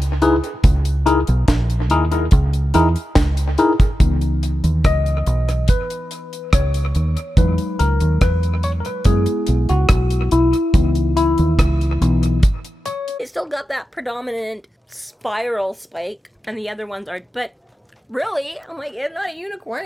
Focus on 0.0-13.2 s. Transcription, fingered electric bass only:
0, 0, Header, 1, 2, 480
1, 0, Start_track
1, 0, Tempo, 841515
1, 364, Time_signature, 4, 2, 24, 8
1, 7525, End_track
2, 0, Start_track
2, 0, Title_t, "Fingered electric bass"
2, 0, Program_c, 0, 33
2, 0, Note_on_c, 0, 37, 86
2, 227, Note_off_c, 0, 37, 0
2, 367, Note_on_c, 0, 37, 120
2, 705, Note_off_c, 0, 37, 0
2, 734, Note_on_c, 0, 35, 104
2, 840, Note_off_c, 0, 35, 0
2, 847, Note_on_c, 0, 34, 98
2, 1091, Note_off_c, 0, 34, 0
2, 1091, Note_on_c, 0, 39, 95
2, 1312, Note_off_c, 0, 39, 0
2, 1327, Note_on_c, 0, 37, 107
2, 1550, Note_off_c, 0, 37, 0
2, 1569, Note_on_c, 0, 40, 90
2, 1681, Note_off_c, 0, 40, 0
2, 1805, Note_on_c, 0, 37, 83
2, 2029, Note_off_c, 0, 37, 0
2, 2286, Note_on_c, 0, 37, 105
2, 2625, Note_off_c, 0, 37, 0
2, 2647, Note_on_c, 0, 39, 95
2, 2757, Note_off_c, 0, 39, 0
2, 2768, Note_on_c, 0, 37, 91
2, 2991, Note_off_c, 0, 37, 0
2, 3006, Note_on_c, 0, 35, 89
2, 3230, Note_off_c, 0, 35, 0
2, 3728, Note_on_c, 0, 37, 93
2, 3951, Note_off_c, 0, 37, 0
2, 3968, Note_on_c, 0, 39, 76
2, 4082, Note_off_c, 0, 39, 0
2, 4206, Note_on_c, 0, 40, 101
2, 4320, Note_off_c, 0, 40, 0
2, 4450, Note_on_c, 0, 37, 80
2, 4563, Note_off_c, 0, 37, 0
2, 4572, Note_on_c, 0, 39, 92
2, 4681, Note_off_c, 0, 39, 0
2, 4689, Note_on_c, 0, 40, 82
2, 5028, Note_off_c, 0, 40, 0
2, 5166, Note_on_c, 0, 42, 112
2, 5281, Note_off_c, 0, 42, 0
2, 5411, Note_on_c, 0, 35, 93
2, 5524, Note_off_c, 0, 35, 0
2, 5534, Note_on_c, 0, 37, 90
2, 5642, Note_off_c, 0, 37, 0
2, 5647, Note_on_c, 0, 35, 88
2, 5872, Note_off_c, 0, 35, 0
2, 5889, Note_on_c, 0, 35, 83
2, 6003, Note_off_c, 0, 35, 0
2, 6128, Note_on_c, 0, 37, 108
2, 6468, Note_off_c, 0, 37, 0
2, 6498, Note_on_c, 0, 39, 87
2, 6605, Note_off_c, 0, 39, 0
2, 6613, Note_on_c, 0, 37, 93
2, 6835, Note_off_c, 0, 37, 0
2, 6854, Note_on_c, 0, 35, 84
2, 7076, Note_off_c, 0, 35, 0
2, 7525, End_track
0, 0, End_of_file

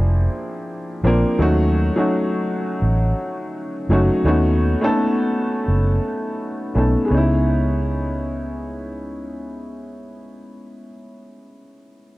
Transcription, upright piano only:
0, 0, Header, 1, 2, 480
1, 0, Start_track
1, 0, Key_signature, 4, "minor"
1, 0, Tempo, 714286
1, 933, Time_signature, 4, 2, 24, 8
1, 8178, End_track
2, 0, Start_track
2, 0, Title_t, "Upright piano"
2, 0, Program_c, 0, 0
2, 0, Control_c, 0, 64, 127
2, 0, Note_on_c, 0, 53, 70
2, 0, Note_on_c, 0, 58, 60
2, 0, Note_on_c, 0, 60, 68
2, 0, Note_on_c, 0, 62, 68
2, 0, Note_on_c, 0, 64, 76
2, 0, Note_on_c, 0, 68, 80
2, 203, Note_off_c, 0, 53, 0
2, 207, Note_off_c, 0, 58, 0
2, 210, Note_off_c, 0, 60, 0
2, 212, Note_off_c, 0, 62, 0
2, 215, Note_off_c, 0, 64, 0
2, 697, Note_on_c, 0, 53, 75
2, 702, Note_on_c, 0, 58, 77
2, 707, Note_on_c, 0, 60, 80
2, 712, Note_on_c, 0, 62, 71
2, 718, Note_on_c, 0, 70, 85
2, 911, Note_off_c, 0, 53, 0
2, 914, Note_off_c, 0, 58, 0
2, 916, Note_off_c, 0, 60, 0
2, 919, Note_off_c, 0, 62, 0
2, 922, Note_off_c, 0, 70, 0
2, 932, Note_on_c, 0, 54, 76
2, 939, Note_on_c, 0, 57, 76
2, 940, Control_c, 0, 64, 0
2, 942, Note_on_c, 0, 61, 71
2, 945, Note_off_c, 0, 68, 0
2, 949, Note_on_c, 0, 63, 78
2, 955, Note_on_c, 0, 66, 104
2, 1073, Control_c, 0, 64, 127
2, 1263, Note_off_c, 0, 54, 0
2, 1266, Note_off_c, 0, 57, 0
2, 1268, Note_off_c, 0, 61, 0
2, 1271, Note_off_c, 0, 63, 0
2, 1274, Note_off_c, 0, 66, 0
2, 1316, Note_on_c, 0, 54, 79
2, 1320, Note_on_c, 0, 57, 67
2, 1326, Note_on_c, 0, 61, 66
2, 1330, Note_on_c, 0, 63, 73
2, 1335, Note_on_c, 0, 66, 81
2, 2120, Note_off_c, 0, 54, 0
2, 2121, Note_off_c, 0, 57, 0
2, 2124, Note_off_c, 0, 61, 0
2, 2126, Note_off_c, 0, 63, 0
2, 2129, Note_off_c, 0, 66, 0
2, 2620, Note_on_c, 0, 54, 71
2, 2626, Note_on_c, 0, 57, 65
2, 2630, Note_on_c, 0, 61, 73
2, 2634, Note_on_c, 0, 63, 73
2, 2640, Note_on_c, 0, 66, 85
2, 2833, Note_off_c, 0, 54, 0
2, 2836, Note_off_c, 0, 57, 0
2, 2838, Note_off_c, 0, 61, 0
2, 2840, Note_off_c, 0, 63, 0
2, 2843, Note_off_c, 0, 66, 0
2, 2857, Note_on_c, 0, 57, 81
2, 2859, Note_on_c, 0, 59, 67
2, 2861, Control_c, 0, 64, 0
2, 2865, Note_on_c, 0, 61, 74
2, 2872, Note_on_c, 0, 63, 83
2, 2877, Note_on_c, 0, 66, 94
2, 2982, Control_c, 0, 64, 127
2, 3185, Note_off_c, 0, 57, 0
2, 3187, Note_off_c, 0, 59, 0
2, 3190, Note_off_c, 0, 61, 0
2, 3193, Note_off_c, 0, 63, 0
2, 3195, Note_off_c, 0, 66, 0
2, 3234, Note_on_c, 0, 57, 87
2, 3240, Note_on_c, 0, 59, 73
2, 3245, Note_on_c, 0, 61, 74
2, 3252, Note_on_c, 0, 63, 72
2, 3254, Note_on_c, 0, 69, 98
2, 4038, Note_off_c, 0, 57, 0
2, 4042, Note_off_c, 0, 59, 0
2, 4044, Note_off_c, 0, 61, 0
2, 4047, Note_off_c, 0, 63, 0
2, 4048, Note_off_c, 0, 69, 0
2, 4535, Note_on_c, 0, 57, 64
2, 4542, Note_on_c, 0, 59, 55
2, 4546, Note_on_c, 0, 61, 57
2, 4551, Note_on_c, 0, 63, 57
2, 4557, Note_on_c, 0, 69, 68
2, 4737, Note_on_c, 0, 56, 70
2, 4747, Note_off_c, 0, 59, 0
2, 4750, Note_off_c, 0, 57, 0
2, 4756, Note_off_c, 0, 61, 0
2, 4757, Note_on_c, 0, 59, 64
2, 4758, Note_off_c, 0, 63, 0
2, 4761, Note_off_c, 0, 69, 0
2, 4780, Note_on_c, 0, 61, 66
2, 4781, Control_c, 0, 64, 0
2, 4799, Note_on_c, 0, 63, 68
2, 4820, Note_on_c, 0, 64, 82
2, 4889, Control_c, 0, 64, 127
2, 7286, Note_off_c, 0, 56, 0
2, 7306, Note_off_c, 0, 59, 0
2, 7329, Note_off_c, 0, 61, 0
2, 7349, Note_off_c, 0, 63, 0
2, 7370, Note_off_c, 0, 64, 0
2, 8178, End_track
0, 0, End_of_file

